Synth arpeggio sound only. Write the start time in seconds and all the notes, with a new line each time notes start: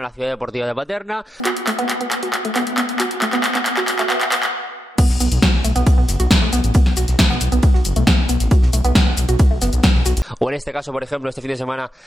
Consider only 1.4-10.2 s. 1.45 F#4
1.67 A3
1.79 B3
2.01 B3
2.23 F#4
2.45 A3
2.56 B3
2.78 B3
3.00 F#4
3.22 A3
3.33 B3
3.55 B3
3.77 F#4
3.99 A3
4.10 B3
4.32 B3
4.98 B3
5.20 B3
5.42 F#4
5.64 A3
5.76 B3
5.98 B3
6.20 F#4
6.42 A3
6.53 B3
6.75 B3
6.97 F#4
7.19 A3
7.30 B3
7.52 B3
7.74 F#4
7.96 A3
8.07 B3
8.29 B3
8.51 F#4
8.73 A3
8.84 B3
9.07 B3
9.29 F#4
9.51 A3
9.62 B3
9.84 B3
10.06 F#4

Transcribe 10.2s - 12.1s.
o en este caso por ejemplo este fin de semana